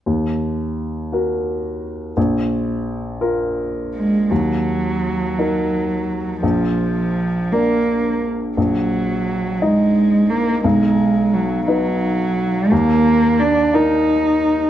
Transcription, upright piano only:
\new Staff \with { instrumentName = "Upright piano" } { \time 6/8 \key ees \minor \tempo 4. = 58 ees,4. <ges' bes'>4. | bes,,4. <f' bes'>4. | ees,4. <ees' bes'>4. | bes,,4. <d' bes'>4. |
bes,,4. <ees' ees''>4. | b,,4. <dis' b'>4. | ees,4. <ees' bes'>4. | }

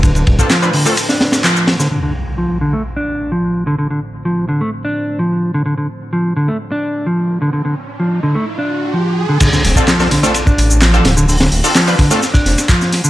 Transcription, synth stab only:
\new Staff \with { instrumentName = "Synth stab" } { \time 4/4 \key d \dorian \tempo 4 = 128 r8. <c' d' f' a'>16 r16 <c' d' f' b'>16 r16 <c' d' f' a'>16 r2 | r1 | r1 | r1 |
r1 | r8. <c' d' f' a'>16 r16 <c' d' f' a'>16 r16 <c' d' f' a'>16 r4 r16 <c' d' f' a'>16 r8 | r8. <c' d' f' a'>16 r16 <c' d' f' b'>16 r16 <c' d' f' a'>16 r2 | }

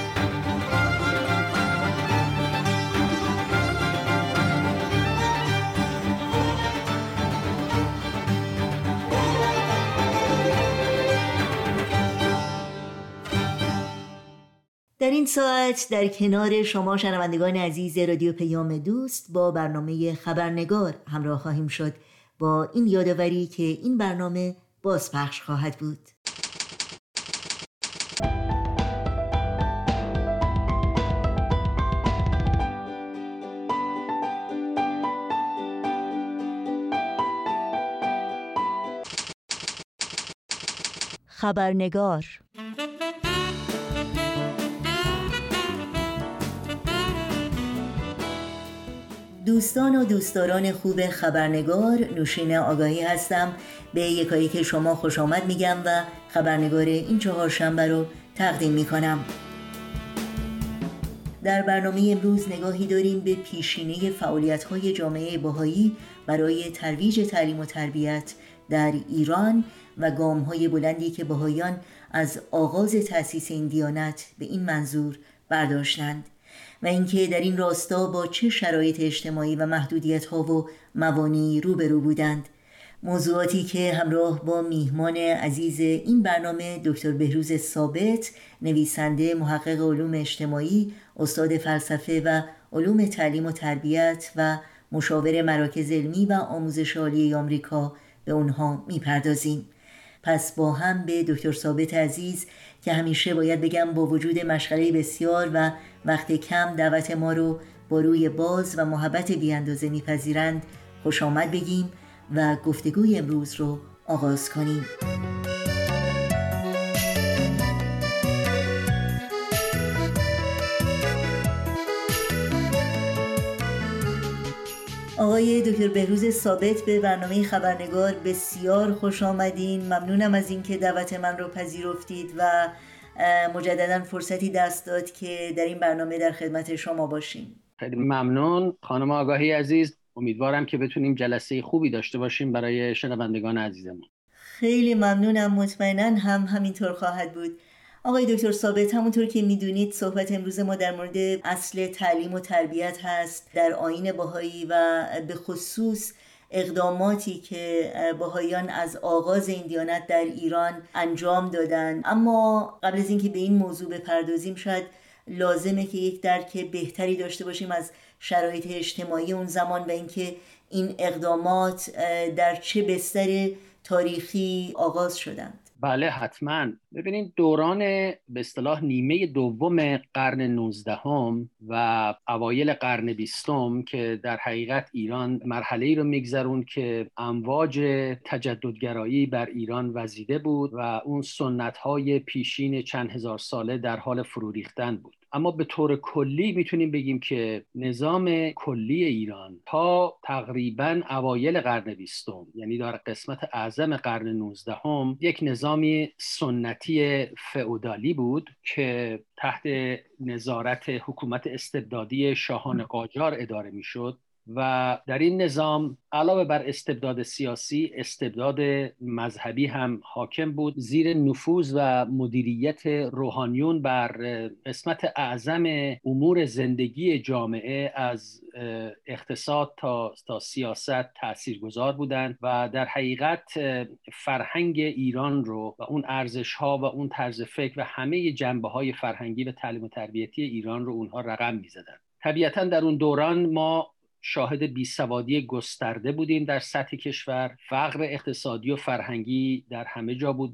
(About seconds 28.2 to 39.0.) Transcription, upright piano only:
\new Staff \with { instrumentName = "Upright piano" } { \time 4/4 \key g \major \tempo 4 = 111 g''8 a''8 g''8. e''16 g''8 a''8 g''8. e''16 | b''8 c'''8 b''8. g''16 b''8 c'''8 b''8. g''16 | g''2 b''8. a''16 g''8. r16 | g''8 b''8 a''4 g''4. r8 |
g''8 b''8 a''8 g''8 g''4 b''8. r16 | }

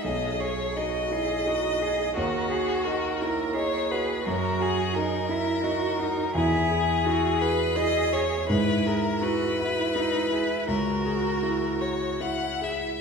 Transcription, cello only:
\new Staff \with { instrumentName = "Cello" } { \time 3/4 \key e \lydian \tempo 4 = 84 gis'4 fis'8 gis'8 fis'8 gis'8 | ais'8 gis'8 ais'4 gis'4 | fis'4 dis'8 e'8 fis'8 dis'8 | e'4 fis'8 gis'4. |
e'4 fis'8 e'8 dis'8 e'8 | fis'2 e'4 | }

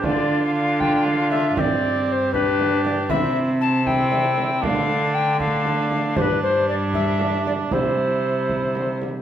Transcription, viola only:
\new Staff \with { instrumentName = "Viola" } { \time 6/8 \key c \major \tempo 4. = 78 d'2. | c'4. d'4. | c'4. c'4. | a4. a4. |
g2. | g2~ g8 r8 | }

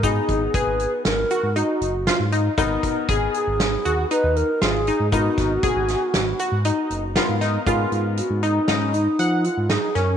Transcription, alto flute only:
\new Staff \with { instrumentName = "Alto flute" } { \time 5/4 \key gis \dorian \tempo 4 = 118 gis'4 b'4 ais'4 fis'4. r8 | r4. gis'4. b'8 ais'8 gis'4 | fis'1 r4 | r4 fis'8 dis'8 cis'8 dis'4 eis'8 gis'8 ais'8 | }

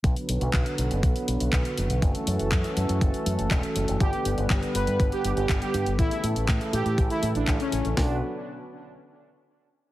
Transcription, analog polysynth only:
\new Staff \with { instrumentName = "Analog polysynth" } { \time 4/4 \key b \minor \tempo 4 = 121 r1 | r1 | g'8 r4 b'8 r16 g'8 g'8 g'8 r16 | e'8 r4 g'8 r16 e'8 d'8 cis'8 r16 |
d'8 r2. r8 | }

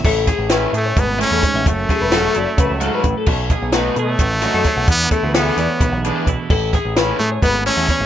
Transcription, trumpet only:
\new Staff \with { instrumentName = "Trumpet" } { \time 7/8 \key a \major \tempo 4 = 130 r4. a8 b8 cis'4 | a2. r8 | r4. a2 | b8 a8 b4. r4 |
r4. a8 b8 cis'4 | }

